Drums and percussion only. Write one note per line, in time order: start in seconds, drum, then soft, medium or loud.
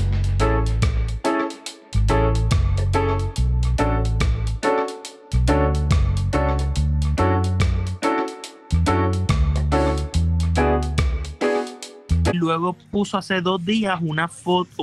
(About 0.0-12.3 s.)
0.24 closed hi-hat soft
0.40 closed hi-hat medium
0.66 closed hi-hat soft
0.82 kick medium
0.82 cross-stick medium
0.82 closed hi-hat medium
1.08 closed hi-hat soft
1.25 closed hi-hat medium
1.50 closed hi-hat soft
1.66 closed hi-hat medium
1.93 closed hi-hat soft
2.08 closed hi-hat medium
2.35 closed hi-hat medium
2.51 kick loud
2.51 cross-stick loud
2.51 closed hi-hat medium
2.77 closed hi-hat medium
2.93 closed hi-hat medium
3.19 closed hi-hat soft
3.36 closed hi-hat medium
3.63 closed hi-hat soft
3.78 closed hi-hat medium
4.05 closed hi-hat soft
4.20 kick medium
4.20 cross-stick loud
4.20 closed hi-hat medium
4.47 closed hi-hat soft
4.63 closed hi-hat medium
4.88 closed hi-hat soft
5.05 closed hi-hat medium
5.32 closed hi-hat medium
5.48 closed hi-hat medium
5.75 closed hi-hat medium
5.91 kick loud
5.91 cross-stick loud
5.91 closed hi-hat medium
6.17 closed hi-hat medium
6.33 closed hi-hat medium
6.59 closed hi-hat soft
6.76 closed hi-hat medium
7.02 closed hi-hat soft
7.18 closed hi-hat medium
7.44 closed hi-hat soft
7.60 kick medium
7.60 cross-stick loud
7.60 closed hi-hat medium
7.87 closed hi-hat soft
8.03 closed hi-hat medium
8.28 closed hi-hat medium
8.44 closed hi-hat medium
8.71 closed hi-hat soft
8.86 closed hi-hat medium
9.13 closed hi-hat medium
9.29 kick loud
9.29 cross-stick loud
9.29 closed hi-hat medium
9.56 closed hi-hat soft
9.72 open hi-hat medium
9.98 closed hi-hat medium
10.14 closed hi-hat medium
10.40 closed hi-hat soft
10.55 closed hi-hat medium
10.83 closed hi-hat medium
10.98 kick medium
10.98 cross-stick loud
10.98 closed hi-hat loud
11.25 closed hi-hat soft
11.41 open hi-hat medium
11.67 closed hi-hat soft
11.83 closed hi-hat medium
12.09 closed hi-hat soft
12.25 closed hi-hat medium